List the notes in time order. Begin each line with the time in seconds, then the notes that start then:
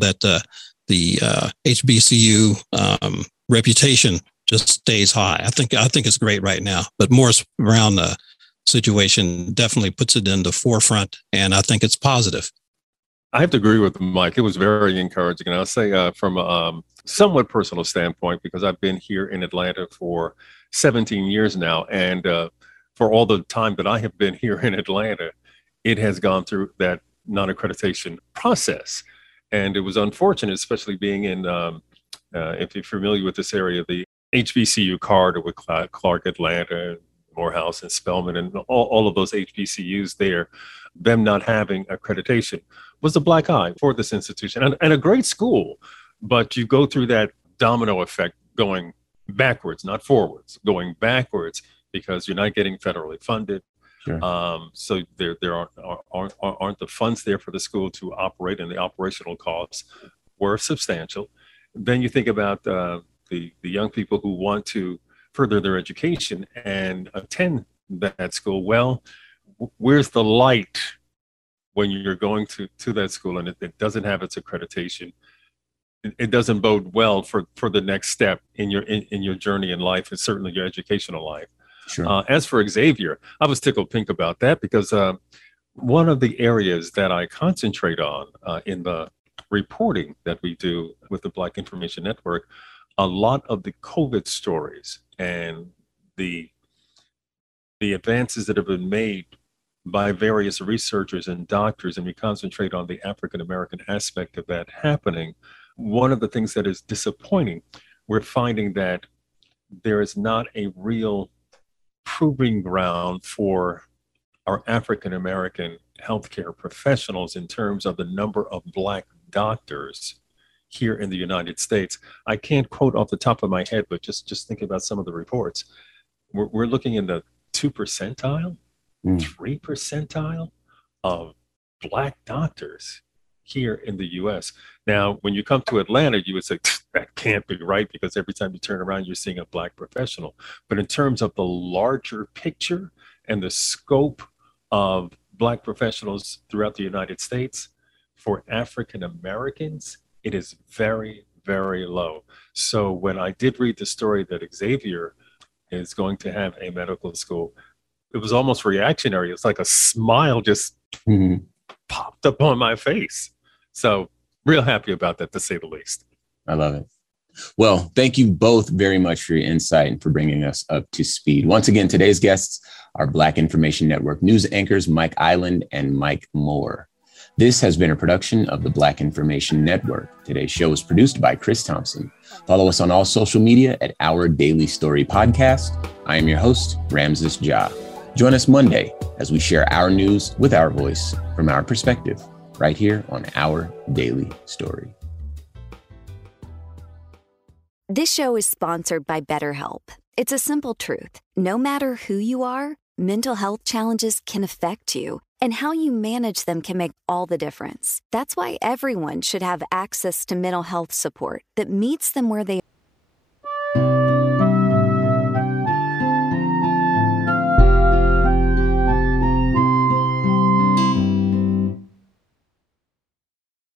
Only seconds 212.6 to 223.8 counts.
213.45 D5
213.75 C3 E4
214.08 D4
214.39 G3 E5
214.70 A2
215.02 A#2
215.35 C3 G5
215.66 D3 F4 A5
216.00 C4
216.31 F3 A#5
216.62 F4 A5
216.94 A2
217.27 C4 F5
217.58 F1 F3 G4
217.92 F4
218.24 C4 G5
218.57 G4
218.87 C3 A5
219.22 F4 A#5
219.56 C3 E4 C6
219.90 C4
220.23 G3
220.59 D4
220.77 E4
220.95 G2
221.32 C4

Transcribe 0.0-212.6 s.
that uh, the uh, HBCU um, reputation just stays high. I think I think it's great right now. But Morris Brown uh, situation definitely puts it in the forefront, and I think it's positive. I have to agree with Mike. It was very encouraging. And I'll say uh, from a um, somewhat personal standpoint, because I've been here in Atlanta for 17 years now. And uh, for all the time that I have been here in Atlanta, it has gone through that non accreditation process. And it was unfortunate, especially being in, um, uh, if you're familiar with this area, the HBCU corridor with Clark, Atlanta, Morehouse, and Spelman, and all, all of those HBCUs there, them not having accreditation was a black eye for this institution and, and a great school. But you go through that domino effect going backwards, not forwards, going backwards because you're not getting federally funded. Sure. Um, so there, there aren't, aren't, aren't the funds there for the school to operate, and the operational costs were substantial. Then you think about uh, the, the young people who want to further their education and attend that school. Well, where's the light when you're going to, to that school and it, it doesn't have its accreditation? It, it, doesn't bode well for, for the next step in your in, in your journey in life and certainly your educational life. Sure. Uh, as for Xavier, I was tickled pink about that because uh, one of the areas that I concentrate on uh, in the reporting that we do with the Black Information Network, a lot of the COVID stories and the the advances that have been made by various researchers and doctors, and we concentrate on the African American aspect of that happening. One of the things that is disappointing, we're finding that there is not a real proving ground for our African American healthcare professionals in terms of the number of Black doctors here in the United States. I can't quote off the top of my head, but just just thinking about some of the reports, we're, we're looking in the two percentile. Mm. three percentile of Black doctors here in the U.S. Now, when you come to Atlanta, you would say that can't be right because every time you turn around, you're seeing a Black professional. But in terms of the larger picture and the scope of Black professionals throughout the United States, for African Americans, it is very, very low. So when I did read the story that Xavier is going to have a medical school, it was almost reactionary. It's like a smile just mm-hmm. popped up on my face. So real happy about that, to say the least. I love it. Well, thank you both very much for your insight and for bringing us up to speed. Once again, today's guests are Black Information Network news anchors Mike Island and Mike Moore. This has been a production of the Black Information Network. Today's show was produced by Chris Thompson. Follow us on all social media at Our Daily Story Podcast. I am your host, Ramses Ja. Join us Monday as we share our news with our voice from our perspective, right here on Our Daily Story. This show is sponsored by BetterHelp. It's a simple truth. No matter who you are, mental health challenges can affect you, and how you manage them can make all the difference. That's why everyone should have access to mental health support that meets them where they